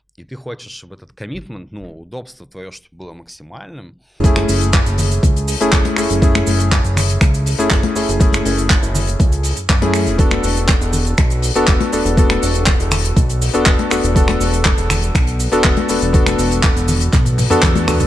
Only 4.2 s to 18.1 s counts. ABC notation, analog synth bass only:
X:1
M:4/4
L:1/16
Q:1/4=121
K:Emix
V:1 name="Analog synth bass" clef=bass
F,,,2 F,,,3 F,,,3 C,,3 F,,, F,,, z F,,, F,,,- | F,,,2 F,,,3 F,,,3 C,,3 z F,,, z F,,, F,,,- | F,,,2 F,,,3 F,,,3 C,,3 F,, F,,3 E,,,- | E,,,2 E,,,3 E,,,3 B,,,3 z E,,, z E,,, E,,,- |
E,,,2 E,,,3 E,,,3 B,,,3 E,,, E,,, z E,,, E,,,- | E,,,2 E,,,3 E,,,3 B,,,3 z E,,, z E,,, E,,,- | E,,,2 E,,,3 E,,,3 B,,,3 z E,,3 E,,, |]